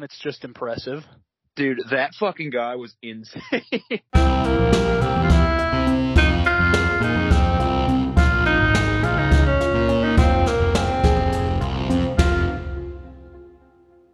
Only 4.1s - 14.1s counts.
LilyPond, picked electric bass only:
\new Staff \with { instrumentName = "Picked electric bass" } { \clef bass \time 7/8 \key f \minor \tempo 4 = 104 c,8. bes,,8. c,16 e,8 r8 c8. | f,8 r16 f,8 r16 bes,16 f,8. c,8 c,16 r16 | bes,,8. aes,,8. bes,,16 des,8 r8 bes,8. | f,,8 r16 f,,8 r16 bes,,16 f,,8. c,8 f,16 r16 |
f,,8 r2. | }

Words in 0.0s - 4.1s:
It's just impressive. Dude, that fucking guy was insane.